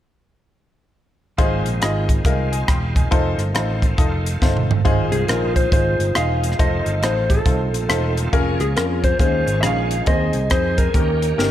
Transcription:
1.37 G#1 G#2 D#3 G#3 C4 D#4 F4 G#4 C5, kick, closed hi-hat
1.65 A#1, closed hi-hat
1.82 G#1 D#4 F4 G#4 D#5, cross-stick, closed hi-hat
2.09 kick, closed hi-hat
2.25 C2 D#4 F4 G#4 A#4, kick, closed hi-hat
2.52 D#5 G#5, closed hi-hat
2.68 E1 G5 C6, kick, cross-stick, closed hi-hat
2.96 D#5 G#5, kick, closed hi-hat
3.11 F1 A3 D#4 F4 A4 C5, kick, closed hi-hat
3.38 G1, cross-stick, closed hi-hat
3.54 A1 D#4 F4 A4 C5, cross-stick, closed hi-hat
3.82 kick, closed hi-hat
3.98 F1 D#4 F4 A4 D#5, kick, closed hi-hat
4.26 closed hi-hat
4.42 G1 D#4 F4 A4 C5, kick, snare
4.57 mid tom
4.71 floor tom
4.85 G#1 G#2 D#3 G#3 C4 D#4 F4 G#4 C5, kick, closed hi-hat
5.12 C2 G#4, closed hi-hat
5.28 A#1 D#4 F4 G#4 A#4 C5, cross-stick, closed hi-hat
5.56 C5, kick, closed hi-hat
5.72 G#1 D#4 F4 G#4 C5, kick, closed hi-hat
5.99 G1, closed hi-hat
6.15 E1 D#4 F4 G#4 D#5 F5, cross-stick, closed hi-hat
6.44 closed hi-hat
6.52 cross-stick
6.59 F1 A3 C4 D#4 F4 A4 C5 D#5, kick, closed hi-hat
6.86 G1, closed hi-hat
7.02 A1 D#4 F4 A4 C5 D#5, cross-stick, closed hi-hat
7.30 A4, kick, closed hi-hat
7.45 C2 D#4 F4 A4 C5, kick, closed hi-hat
7.73 A#1, closed hi-hat
7.89 E1 D#4 F4 A4 C5, cross-stick, closed hi-hat
8.17 closed hi-hat
8.33 F1 F3 G#3 A#3 C#4 F4 G#4 A#4, kick, closed hi-hat
8.60 C#2 G#4, cross-stick, closed hi-hat
8.76 F2 C#4 F4 G#4 A#4, cross-stick, closed hi-hat
9.04 C5, kick, closed hi-hat
9.19 D#2 D#3 G#3 C#4 D#4 F4 G#4 C5, kick, closed hi-hat
9.46 G#1, closed hi-hat
9.61 A#1 C#4 D#4 F4 G#4 E5 F5, cross-stick, closed hi-hat
9.91 closed hi-hat
10.06 D#2 D#3 C4 D#4 G#4 C5 D#5, kick, closed hi-hat
10.33 C2, closed hi-hat
10.50 F2 C4 D#4 G#4 C5 D#5, kick, cross-stick, closed hi-hat
10.78 A#4, kick, closed hi-hat
10.94 D#2 D#3 A#3 C#4 D#4 G4 A#4, kick, closed hi-hat
11.22 closed hi-hat
11.38 G1 C#4 D#4 G4 A#4, snare

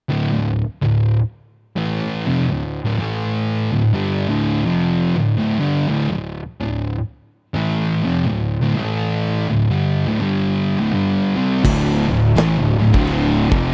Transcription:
0.09 D2 A2
0.33 D2 A2
0.82 D2 A2
1.76 A2 E3 A3
2.26 F2 C3
2.48 D2 A2
2.85 D2 A2
2.98 A2 E3 A3
3.71 D2 A2
3.93 G2 D3 G3
4.29 D2 A2 D3
4.65 F2 C3 F3
5.15 D2 A2
5.37 D2 A2
5.59 G2 D3 G3
5.88 D2 A2
6.10 D2 A2
6.60 D2 A2
7.55 A2 E3 A3
8.04 F2 C3
8.27 D2 A2
8.62 D2 A2
8.77 A2 E3 A3
9.49 D2 A2
9.70 G2 D3 G3
10.07 D2 A2
10.21 G2 D3 G3
10.79 D2 A2
10.93 G2 D3 G3
11.36 C3 G3 C4
11.64 D1 D2 A2 D3, kick, crash
12.09 D1 D2 A2
12.36 A1 A2 E3, snare, crash
12.58 D1 D2 A2
12.79 D1 D2 A2
12.93 D1 D2 A2 D3, kick
13.07 crash
13.51 F1 F2 C3 F3, kick

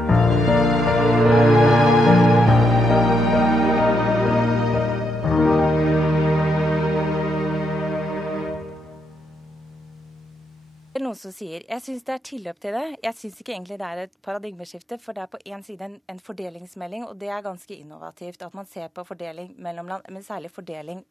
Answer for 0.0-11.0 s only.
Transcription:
Already playing: D#3 A#3 G4 A#4 D#5 G5
0.09 A#1 A#2 D3 D4 F4 A#4 F5
0.47 A#3 D5
0.86 A#3 A#4 D5
1.25 C4 A#4 D5 G#5
1.65 A#3 D5
2.05 F3 A#4 D5
2.46 A#1 A#2 G3 D#4 G5
2.89 A#3 D#5
3.32 A#3 A#4 D#5
3.77 C4 A#4 D#5
4.24 A#3 D#5
4.73 G3 A#4 D#5
5.23 D#2 D#3 G3 D#4 A#4 D#5
5.30 D#3 A#3
5.37 A#3 D#4
5.44 G4
5.51 D#5
5.58 G5

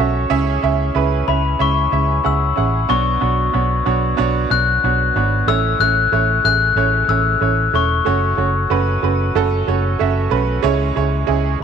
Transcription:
Already playing: C#4 C#5 F#5 G#5
0.00 B1 F#4 A4 E5
0.30 C#2 C#3 C#4 E4 G#4 E5
0.63 C#2 C#4 E4 G#4 E5
0.95 C#2 C#4 E4 G#4 B4
1.28 C#2 C#4 E4 G#4 E5 B5
1.59 C#2 C#4 E4 G#4 E5 C#6
1.92 C#2 C#4 E4 G#4 E5
2.24 C#2 C#4 E4 G#4 F#5 E6
2.56 A1 C#4 E4 G#4 F#5
2.89 B1 B2 B3 D4 F#4 C#5 C#6
3.21 B1 B3 D4 F#4 C#5
3.53 B1 B3 D4 F#4 C#5
3.86 B1 B3 D4 F#4 C#5
4.17 B1 B3 D4 F#4 C#5
4.50 B1 B3 D4 F#4 C#5 F#6
4.84 B1 B3 D4 F#4 C#5
5.15 G#1 B3 D4 F#4 C#5
5.47 A1 A2 A3 C#4 E4 C#5 E6
5.80 A1 A3 C#4 E4 C#5 F#6
6.12 A1 A3 C#4 E4 C#5
6.44 A1 A3 C#4 E4 G#4 F#6
6.76 A1 A3 C#4 E4 C#5
7.08 A1 A3 C#4 E4 C#5 E6
7.41 A1 A3 C#4 E4 C#5
7.73 E1 A3 C#4 E4 C#5 C#6
8.05 F#1 A3 C#4 F#4 C#5
8.37 F#1 A3 C#4 F#4 C#5
8.70 F#1 A3 C#4 F#4 B4
9.03 F#1 A3 C#4 F#4 B4
9.35 F#1 A3 C#4 F#4 A4
9.67 F#1 A3 C#4 F#4 C#5
9.99 F#1 A3 C#4 F#4 E5
10.30 B1 A3 C#4 F#4 B4
10.62 C#2 C#3 G#3 C#4 E4 C#5
10.96 C#2 G#3 C#4 E4 C#5
11.27 C#2 G#3 C#4 E4 G#4
11.60 C#2 G#3 C#4 E4

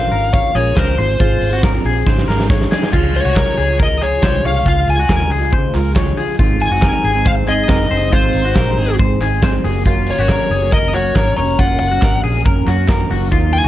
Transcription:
Already playing: C5 F5
0.00 C#4 F4 A#4
0.12 G#1 A#4, open hi-hat
0.33 C#5 F5, kick, closed hi-hat
0.54 A#1 G#3 C#4 F4 G#4 A#4 C#5, open hi-hat
0.75 C#2 G#3 C#4 A#4 C5, kick, snare, closed hi-hat
0.97 G#1 G#3 C4 F4 G#4 C5, open hi-hat
1.19 G#1 G#3 C4 F4 G#4 C5, kick
1.41 G#1, open hi-hat
1.51 C4 F4 F#4 G#4
1.63 A#4, kick, snare, closed hi-hat
1.73 C4 F4 G#4
1.85 A#1 G#4, open hi-hat
2.06 G#1 G#2 C#3 G#3 C#4 D#4 G#4 C5, kick, snare
2.18 snare
2.28 G#1 G#3 C#4 D#4 G#4 A#4, snare
2.40 snare
2.50 G#3 C#4 D#4 G#4 C#5, kick, snare
2.61 snare
2.71 G#3 C#4 D#4 G#4, snare
2.83 snare
2.93 C#2 C#3 F3 G#3 F4 G#4, kick, crash
3.14 C#5, open hi-hat
3.25 C2 G#3 F4 F#4 G#4
3.36 A#4, kick, snare, clap
3.58 C#2 G#4, open hi-hat
3.69 G#3 F4 G#4
3.79 A#4 D#5, kick, closed hi-hat
4.01 F3 G#3 F4 G#4 C#5, clap, open hi-hat
4.22 C2 F3 G#3 F4 G#4 C5, kick, snare, clap, closed hi-hat
4.44 C2 F3 G#3 F4 G#4 C#5 F5, open hi-hat
4.66 C#2 C#3 F3 G#3 F4 G#4 F5, kick, closed hi-hat
4.87 C#2 G#5, open hi-hat
4.98 G#3 F4 F#4 G#4
5.09 D#2 A#4, kick, snare, clap, closed hi-hat
5.31 C#2 G#4, open hi-hat
5.41 G#3 F4 G#4
5.52 C#3 C5, kick, closed hi-hat
5.74 C#2 F3 G#3 F4 G#4 A#4, clap, open hi-hat
5.95 F3 G#3 F4 G#4 C#5, kick, snare, clap, closed hi-hat
6.17 F3 G#3 F4 G#4, open hi-hat
6.38 G#1 G#2 D#3 G#3 C4 D#4 F4 G#4, kick, closed hi-hat
6.60 G#5, open hi-hat
6.71 F#1 G#3 C4 D#4 F#4
6.82 A#4, kick, snare, clap, closed hi-hat
7.04 G#1 G#4, open hi-hat
7.14 G#3 C4 D#4 G#4
7.25 C5 F5, kick, closed hi-hat
7.46 G#3 C4 D#4 G#4 D#5, clap, open hi-hat
7.67 F#1 G#3 C4 D#4 G#4 A#4, kick, snare, clap, closed hi-hat
7.89 F#1 G#3 C4 D#4 G#4 C5, open hi-hat
8.12 G#1 G#2 D#3 G#3 C4 D#4 F4 G#4 C5, kick, closed hi-hat
8.33 G#1, open hi-hat
8.45 G#3 D#4 F#4 G#4
8.56 A#1 A#4, kick, snare, clap
8.77 G#1 G#4, open hi-hat
8.88 G#3 C4 D#4 G#4
8.98 G#2 C5, kick, closed hi-hat
9.21 G#1 G#3 C4 D#4 G#4, clap, open hi-hat
9.42 G#3 C4 D#4 G#4 C5, kick, snare, clap, closed hi-hat
9.63 F#1 F#3 A#3 C#4 F#4 G#4 A#4, open hi-hat
9.85 F#2 C#3 F#3 A#3 C#4 F4 F#4, kick, closed hi-hat
10.07 C#5, open hi-hat
10.18 G#1 F#3 A#3 C#4 F#4
10.29 A#4, kick, snare, clap, closed hi-hat
10.50 F#1 G#4, open hi-hat
10.62 F#3 A#3 C#4 F#4
10.71 A#4 D#5, kick, closed hi-hat
10.94 F#3 A#3 C#4 F#4 C#5, clap, open hi-hat
11.15 G#1 F#3 A#3 C#4 F#4 A#4, kick, snare, clap, closed hi-hat
11.37 F1 F#3 A#3 C#4 F#4 C#5 A#5, open hi-hat
11.58 F#1 F#2 C#3 F#3 A#3 C#4 F4 F#4 F#5, kick, closed hi-hat
11.79 F#1 F#5, open hi-hat
11.91 F#3 A#3 C#4 F#4
12.02 G#1 A#4, kick, snare, clap, closed hi-hat
12.24 A#1 G#4, open hi-hat
12.35 F#3 A#3 C#4 F#4
12.45 F#2 A#4, kick, closed hi-hat
12.66 F#2 F#3 A#3 C#4 F#4, clap, open hi-hat
12.88 F#3 A#3 C#4 F#4 A#4, kick, snare, clap, closed hi-hat
13.10 F#1 F#3 A#3 C#4 F#4, open hi-hat
13.31 D#2 D#3 F#3 A#3 D#4 F4, kick, closed hi-hat
13.53 G#5, open hi-hat
13.64 C#2 F4 F#4

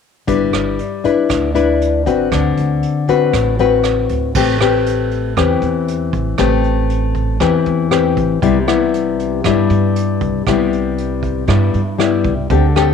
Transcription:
0.27 G1 G3 D4 E4 B4, kick, closed hi-hat
0.53 G1, cross-stick, closed hi-hat
0.79 closed hi-hat
1.04 D4 E4 B4, kick, closed hi-hat
1.29 D2 D3, kick, cross-stick, closed hi-hat
1.55 D4 E4 B4, closed hi-hat
1.81 closed hi-hat
2.06 G1 C4 F#4 B4, kick, closed hi-hat
2.32 D2 D3, kick, cross-stick, closed hi-hat
2.57 D2, closed hi-hat
2.83 closed hi-hat
3.08 C4 F#4 B4, kick, closed hi-hat
3.33 A1 A2, kick, cross-stick, closed hi-hat
3.59 C4 F#4 B4, closed hi-hat
3.84 cross-stick, closed hi-hat
4.09 D2, kick, closed hi-hat
4.35 A1 A3 C4 G4 B4, kick, crash
4.60 C4 G4 B4, cross-stick, closed hi-hat
4.86 closed hi-hat
5.11 closed hi-hat
5.37 E2 E3 C4 G4 B4, kick, cross-stick, closed hi-hat
5.62 E2, closed hi-hat
5.88 closed hi-hat
6.13 A1, kick, closed hi-hat
6.38 A1 A3 C4 G4 B4, kick, cross-stick, closed hi-hat
6.64 closed hi-hat
6.90 closed hi-hat
7.15 kick, closed hi-hat
7.40 E2 E3 C4 G4 B4, kick, cross-stick, closed hi-hat
7.65 E2, closed hi-hat
7.91 C4 G4 B4, cross-stick, closed hi-hat
8.17 A1, kick, closed hi-hat
8.42 C2 C3 G3 B3 E4, kick, closed hi-hat
8.67 G3 B3 E4, cross-stick, closed hi-hat
8.94 closed hi-hat
9.19 closed hi-hat
9.44 G2 G3 B3 E4, kick, cross-stick, closed hi-hat
9.70 G2, closed hi-hat
9.96 closed hi-hat
10.21 C2, kick, closed hi-hat
10.47 C2 C3 G3 B3 E4, kick, cross-stick, closed hi-hat
10.73 closed hi-hat
10.98 closed hi-hat
11.23 kick, closed hi-hat
11.48 G2 G3 B3 E4, kick, cross-stick, closed hi-hat
11.74 G2, closed hi-hat
11.99 G3 B3 E4, cross-stick, closed hi-hat
12.24 C2, kick, closed hi-hat
12.50 D2 D3 C4 G4 A4, kick, closed hi-hat
12.76 C4 G4 A4, cross-stick, closed hi-hat

